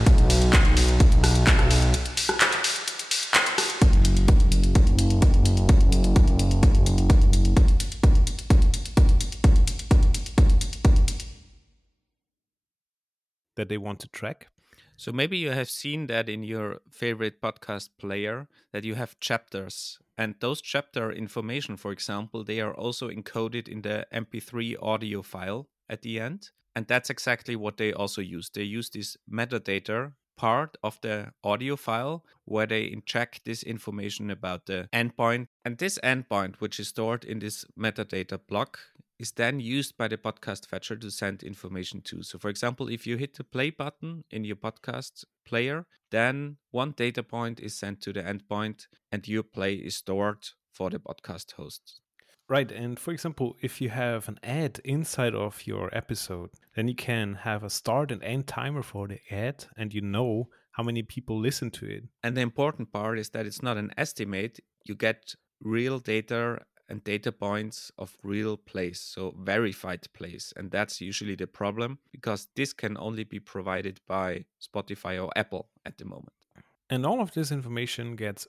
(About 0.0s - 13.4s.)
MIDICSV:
0, 0, Header, 1, 3, 480
1, 0, Start_track
1, 0, Tempo, 468750
1, 67, Time_signature, 4, 2, 24, 8
1, 13762, End_track
2, 0, Start_track
2, 0, Title_t, "Analog synth bass"
2, 0, Program_c, 0, 38
2, 66, Note_on_c, 0, 35, 90
2, 1986, Note_off_c, 0, 35, 0
2, 3908, Note_on_c, 0, 30, 85
2, 7723, Note_off_c, 0, 30, 0
2, 13762, End_track
3, 0, Start_track
3, 0, Title_t, "Drums"
3, 66, Note_on_c, 9, 36, 115
3, 66, Note_on_c, 9, 42, 70
3, 66, Note_on_c, 9, 51, 62
3, 168, Note_off_c, 9, 42, 0
3, 168, Note_off_c, 9, 51, 0
3, 169, Note_off_c, 9, 36, 0
3, 186, Note_on_c, 9, 42, 42
3, 289, Note_off_c, 9, 42, 0
3, 306, Note_on_c, 9, 46, 102
3, 306, Note_on_c, 9, 51, 88
3, 408, Note_off_c, 9, 46, 0
3, 408, Note_off_c, 9, 51, 0
3, 427, Note_on_c, 9, 42, 42
3, 529, Note_off_c, 9, 42, 0
3, 545, Note_on_c, 9, 39, 120
3, 546, Note_on_c, 9, 42, 71
3, 547, Note_on_c, 9, 36, 118
3, 647, Note_off_c, 9, 39, 0
3, 649, Note_off_c, 9, 36, 0
3, 649, Note_off_c, 9, 42, 0
3, 666, Note_on_c, 9, 42, 41
3, 768, Note_off_c, 9, 42, 0
3, 786, Note_on_c, 9, 46, 101
3, 786, Note_on_c, 9, 51, 84
3, 888, Note_off_c, 9, 46, 0
3, 888, Note_off_c, 9, 51, 0
3, 906, Note_on_c, 9, 42, 40
3, 1008, Note_off_c, 9, 42, 0
3, 1026, Note_on_c, 9, 42, 73
3, 1026, Note_on_c, 9, 51, 64
3, 1027, Note_on_c, 9, 36, 113
3, 1128, Note_off_c, 9, 42, 0
3, 1128, Note_off_c, 9, 51, 0
3, 1129, Note_off_c, 9, 36, 0
3, 1146, Note_on_c, 9, 42, 43
3, 1249, Note_off_c, 9, 42, 0
3, 1266, Note_on_c, 9, 37, 65
3, 1266, Note_on_c, 9, 46, 99
3, 1266, Note_on_c, 9, 51, 80
3, 1369, Note_off_c, 9, 37, 0
3, 1369, Note_off_c, 9, 46, 0
3, 1369, Note_off_c, 9, 51, 0
3, 1387, Note_on_c, 9, 42, 44
3, 1489, Note_off_c, 9, 42, 0
3, 1506, Note_on_c, 9, 39, 120
3, 1507, Note_on_c, 9, 36, 118
3, 1507, Note_on_c, 9, 42, 72
3, 1507, Note_on_c, 9, 51, 61
3, 1608, Note_off_c, 9, 39, 0
3, 1609, Note_off_c, 9, 36, 0
3, 1610, Note_off_c, 9, 42, 0
3, 1610, Note_off_c, 9, 51, 0
3, 1627, Note_on_c, 9, 37, 70
3, 1627, Note_on_c, 9, 42, 41
3, 1729, Note_off_c, 9, 37, 0
3, 1729, Note_off_c, 9, 42, 0
3, 1747, Note_on_c, 9, 46, 102
3, 1747, Note_on_c, 9, 51, 85
3, 1849, Note_off_c, 9, 46, 0
3, 1849, Note_off_c, 9, 51, 0
3, 1866, Note_on_c, 9, 42, 40
3, 1969, Note_off_c, 9, 42, 0
3, 1986, Note_on_c, 9, 42, 73
3, 1986, Note_on_c, 9, 51, 62
3, 2088, Note_off_c, 9, 42, 0
3, 2088, Note_off_c, 9, 51, 0
3, 2105, Note_on_c, 9, 42, 42
3, 2208, Note_off_c, 9, 42, 0
3, 2225, Note_on_c, 9, 46, 105
3, 2225, Note_on_c, 9, 51, 84
3, 2327, Note_off_c, 9, 46, 0
3, 2327, Note_off_c, 9, 51, 0
3, 2346, Note_on_c, 9, 37, 81
3, 2346, Note_on_c, 9, 42, 42
3, 2448, Note_off_c, 9, 37, 0
3, 2448, Note_off_c, 9, 42, 0
3, 2464, Note_on_c, 9, 39, 122
3, 2465, Note_on_c, 9, 42, 72
3, 2465, Note_on_c, 9, 51, 60
3, 2566, Note_off_c, 9, 39, 0
3, 2568, Note_off_c, 9, 42, 0
3, 2568, Note_off_c, 9, 51, 0
3, 2584, Note_on_c, 9, 39, 38
3, 2585, Note_on_c, 9, 42, 43
3, 2686, Note_off_c, 9, 39, 0
3, 2687, Note_off_c, 9, 42, 0
3, 2706, Note_on_c, 9, 46, 105
3, 2706, Note_on_c, 9, 51, 85
3, 2808, Note_off_c, 9, 46, 0
3, 2808, Note_off_c, 9, 51, 0
3, 2826, Note_on_c, 9, 42, 42
3, 2928, Note_off_c, 9, 42, 0
3, 2945, Note_on_c, 9, 42, 72
3, 2945, Note_on_c, 9, 51, 64
3, 3048, Note_off_c, 9, 42, 0
3, 3048, Note_off_c, 9, 51, 0
3, 3066, Note_on_c, 9, 42, 44
3, 3168, Note_off_c, 9, 42, 0
3, 3187, Note_on_c, 9, 46, 102
3, 3187, Note_on_c, 9, 51, 83
3, 3289, Note_off_c, 9, 46, 0
3, 3289, Note_off_c, 9, 51, 0
3, 3306, Note_on_c, 9, 42, 43
3, 3409, Note_off_c, 9, 42, 0
3, 3425, Note_on_c, 9, 39, 126
3, 3426, Note_on_c, 9, 42, 74
3, 3426, Note_on_c, 9, 51, 61
3, 3527, Note_off_c, 9, 39, 0
3, 3528, Note_off_c, 9, 42, 0
3, 3528, Note_off_c, 9, 51, 0
3, 3547, Note_on_c, 9, 42, 43
3, 3649, Note_off_c, 9, 42, 0
3, 3667, Note_on_c, 9, 37, 61
3, 3667, Note_on_c, 9, 46, 105
3, 3667, Note_on_c, 9, 51, 83
3, 3770, Note_off_c, 9, 37, 0
3, 3770, Note_off_c, 9, 46, 0
3, 3770, Note_off_c, 9, 51, 0
3, 3787, Note_on_c, 9, 42, 41
3, 3889, Note_off_c, 9, 42, 0
3, 3907, Note_on_c, 9, 42, 67
3, 3908, Note_on_c, 9, 36, 113
3, 4009, Note_off_c, 9, 42, 0
3, 4010, Note_off_c, 9, 36, 0
3, 4026, Note_on_c, 9, 42, 39
3, 4129, Note_off_c, 9, 42, 0
3, 4146, Note_on_c, 9, 42, 90
3, 4248, Note_off_c, 9, 42, 0
3, 4266, Note_on_c, 9, 42, 39
3, 4369, Note_off_c, 9, 42, 0
3, 4385, Note_on_c, 9, 42, 64
3, 4388, Note_on_c, 9, 36, 114
3, 4488, Note_off_c, 9, 42, 0
3, 4490, Note_off_c, 9, 36, 0
3, 4506, Note_on_c, 9, 42, 40
3, 4608, Note_off_c, 9, 42, 0
3, 4626, Note_on_c, 9, 42, 92
3, 4729, Note_off_c, 9, 42, 0
3, 4746, Note_on_c, 9, 42, 39
3, 4849, Note_off_c, 9, 42, 0
3, 4867, Note_on_c, 9, 42, 68
3, 4868, Note_on_c, 9, 36, 111
3, 4969, Note_off_c, 9, 42, 0
3, 4970, Note_off_c, 9, 36, 0
3, 4986, Note_on_c, 9, 42, 39
3, 5089, Note_off_c, 9, 42, 0
3, 5106, Note_on_c, 9, 42, 91
3, 5208, Note_off_c, 9, 42, 0
3, 5226, Note_on_c, 9, 42, 39
3, 5329, Note_off_c, 9, 42, 0
3, 5346, Note_on_c, 9, 42, 66
3, 5348, Note_on_c, 9, 36, 113
3, 5448, Note_off_c, 9, 42, 0
3, 5450, Note_off_c, 9, 36, 0
3, 5466, Note_on_c, 9, 42, 38
3, 5569, Note_off_c, 9, 42, 0
3, 5586, Note_on_c, 9, 42, 90
3, 5688, Note_off_c, 9, 42, 0
3, 5705, Note_on_c, 9, 42, 36
3, 5808, Note_off_c, 9, 42, 0
3, 5825, Note_on_c, 9, 42, 64
3, 5828, Note_on_c, 9, 36, 118
3, 5928, Note_off_c, 9, 42, 0
3, 5930, Note_off_c, 9, 36, 0
3, 5945, Note_on_c, 9, 42, 37
3, 6048, Note_off_c, 9, 42, 0
3, 6066, Note_on_c, 9, 42, 89
3, 6169, Note_off_c, 9, 42, 0
3, 6186, Note_on_c, 9, 42, 38
3, 6289, Note_off_c, 9, 42, 0
3, 6307, Note_on_c, 9, 42, 63
3, 6308, Note_on_c, 9, 36, 114
3, 6410, Note_off_c, 9, 36, 0
3, 6410, Note_off_c, 9, 42, 0
3, 6426, Note_on_c, 9, 42, 38
3, 6528, Note_off_c, 9, 42, 0
3, 6547, Note_on_c, 9, 42, 88
3, 6650, Note_off_c, 9, 42, 0
3, 6668, Note_on_c, 9, 42, 36
3, 6770, Note_off_c, 9, 42, 0
3, 6788, Note_on_c, 9, 36, 113
3, 6788, Note_on_c, 9, 42, 64
3, 6890, Note_off_c, 9, 36, 0
3, 6890, Note_off_c, 9, 42, 0
3, 6909, Note_on_c, 9, 42, 38
3, 7011, Note_off_c, 9, 42, 0
3, 7028, Note_on_c, 9, 42, 84
3, 7131, Note_off_c, 9, 42, 0
3, 7148, Note_on_c, 9, 42, 38
3, 7250, Note_off_c, 9, 42, 0
3, 7268, Note_on_c, 9, 36, 118
3, 7268, Note_on_c, 9, 42, 60
3, 7370, Note_off_c, 9, 36, 0
3, 7370, Note_off_c, 9, 42, 0
3, 7389, Note_on_c, 9, 42, 38
3, 7491, Note_off_c, 9, 42, 0
3, 7509, Note_on_c, 9, 42, 84
3, 7611, Note_off_c, 9, 42, 0
3, 7629, Note_on_c, 9, 42, 35
3, 7731, Note_off_c, 9, 42, 0
3, 7748, Note_on_c, 9, 36, 117
3, 7749, Note_on_c, 9, 42, 60
3, 7850, Note_off_c, 9, 36, 0
3, 7851, Note_off_c, 9, 42, 0
3, 7868, Note_on_c, 9, 42, 35
3, 7971, Note_off_c, 9, 42, 0
3, 7988, Note_on_c, 9, 42, 84
3, 8090, Note_off_c, 9, 42, 0
3, 8108, Note_on_c, 9, 42, 36
3, 8211, Note_off_c, 9, 42, 0
3, 8227, Note_on_c, 9, 36, 118
3, 8229, Note_on_c, 9, 42, 59
3, 8330, Note_off_c, 9, 36, 0
3, 8331, Note_off_c, 9, 42, 0
3, 8349, Note_on_c, 9, 42, 36
3, 8451, Note_off_c, 9, 42, 0
3, 8468, Note_on_c, 9, 42, 81
3, 8571, Note_off_c, 9, 42, 0
3, 8588, Note_on_c, 9, 42, 35
3, 8690, Note_off_c, 9, 42, 0
3, 8707, Note_on_c, 9, 36, 111
3, 8708, Note_on_c, 9, 42, 61
3, 8810, Note_off_c, 9, 36, 0
3, 8810, Note_off_c, 9, 42, 0
3, 8827, Note_on_c, 9, 42, 36
3, 8930, Note_off_c, 9, 42, 0
3, 8947, Note_on_c, 9, 42, 81
3, 9049, Note_off_c, 9, 42, 0
3, 9068, Note_on_c, 9, 42, 36
3, 9170, Note_off_c, 9, 42, 0
3, 9187, Note_on_c, 9, 36, 118
3, 9187, Note_on_c, 9, 42, 59
3, 9289, Note_off_c, 9, 42, 0
3, 9290, Note_off_c, 9, 36, 0
3, 9307, Note_on_c, 9, 42, 36
3, 9409, Note_off_c, 9, 42, 0
3, 9427, Note_on_c, 9, 42, 82
3, 9529, Note_off_c, 9, 42, 0
3, 9547, Note_on_c, 9, 42, 33
3, 9649, Note_off_c, 9, 42, 0
3, 9667, Note_on_c, 9, 36, 113
3, 9667, Note_on_c, 9, 42, 57
3, 9769, Note_off_c, 9, 42, 0
3, 9770, Note_off_c, 9, 36, 0
3, 9787, Note_on_c, 9, 42, 35
3, 9890, Note_off_c, 9, 42, 0
3, 9907, Note_on_c, 9, 42, 82
3, 10009, Note_off_c, 9, 42, 0
3, 10028, Note_on_c, 9, 42, 34
3, 10130, Note_off_c, 9, 42, 0
3, 10147, Note_on_c, 9, 36, 113
3, 10147, Note_on_c, 9, 42, 57
3, 10250, Note_off_c, 9, 36, 0
3, 10250, Note_off_c, 9, 42, 0
3, 10267, Note_on_c, 9, 42, 35
3, 10370, Note_off_c, 9, 42, 0
3, 10388, Note_on_c, 9, 42, 79
3, 10490, Note_off_c, 9, 42, 0
3, 10508, Note_on_c, 9, 42, 34
3, 10610, Note_off_c, 9, 42, 0
3, 10627, Note_on_c, 9, 36, 110
3, 10627, Note_on_c, 9, 42, 59
3, 10729, Note_off_c, 9, 36, 0
3, 10730, Note_off_c, 9, 42, 0
3, 10748, Note_on_c, 9, 42, 36
3, 10850, Note_off_c, 9, 42, 0
3, 10866, Note_on_c, 9, 42, 78
3, 10969, Note_off_c, 9, 42, 0
3, 10987, Note_on_c, 9, 42, 34
3, 11089, Note_off_c, 9, 42, 0
3, 11107, Note_on_c, 9, 36, 111
3, 11107, Note_on_c, 9, 42, 55
3, 11209, Note_off_c, 9, 36, 0
3, 11209, Note_off_c, 9, 42, 0
3, 11226, Note_on_c, 9, 42, 34
3, 11328, Note_off_c, 9, 42, 0
3, 11346, Note_on_c, 9, 42, 79
3, 11448, Note_off_c, 9, 42, 0
3, 11466, Note_on_c, 9, 42, 33
3, 11569, Note_off_c, 9, 42, 0
3, 13762, End_track
0, 0, End_of_file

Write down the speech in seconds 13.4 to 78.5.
that they want to track. So maybe you have seen that in your favorite podcast player that you have chapters and those chapter information for example they are also encoded in the MP3 audio file at the end and that's exactly what they also use. They use this metadata part of the audio file where they inject this information about the endpoint and this endpoint which is stored in this metadata block is then used by the podcast fetcher to send information to. So, for example, if you hit the play button in your podcast player, then one data point is sent to the endpoint and your play is stored for the podcast host. Right. And for example, if you have an ad inside of your episode, then you can have a start and end timer for the ad and you know how many people listen to it. And the important part is that it's not an estimate, you get real data and data points of real place, so verified place. And that's usually the problem because this can only be provided by Spotify or Apple at the moment. And all of this information gets